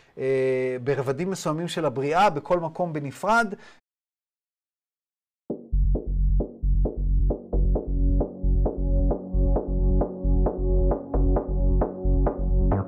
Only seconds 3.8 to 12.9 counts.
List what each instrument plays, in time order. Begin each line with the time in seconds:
5.50 ambient pad F#3 C#4, kick
5.72 sub bass F#1
5.84 sub bass F#1
5.95 kick
6.06 sub bass F#1
6.17 sub bass F#1
6.29 sub bass F#1
6.40 kick
6.62 sub bass F#1
6.74 sub bass F#1
6.85 kick
6.96 sub bass F#1
7.07 sub bass F#1
7.19 sub bass F#1
7.30 kick
7.53 sub bass F#1, kick
7.64 sub bass F#1
7.75 kick
7.87 sub bass F#1
7.98 sub bass F#1
8.09 sub bass F#1
8.20 kick
8.43 sub bass F#1
8.54 sub bass F#1
8.66 kick
8.77 sub bass F#1
8.88 sub bass F#1
8.99 sub bass F#1
9.11 kick
9.33 sub bass F#1
9.45 sub bass F#1
9.56 kick
9.67 sub bass F#1
9.78 sub bass F#1
9.90 sub bass F#1
10.01 kick
10.24 sub bass F#1
10.35 sub bass F#1
10.46 kick
10.58 sub bass F#1
10.69 sub bass F#1
10.80 sub bass F#1
10.91 kick
11.14 sub bass F#1, kick
11.25 sub bass F#1
11.36 kick
11.48 sub bass F#1
11.59 sub bass F#1
11.70 sub bass F#1
11.81 kick
12.04 sub bass F#1
12.15 sub bass F#1
12.26 kick
12.38 sub bass F#1
12.49 sub bass F#1
12.60 sub bass F#1
12.71 acid bass G2, kick, closed hi-hat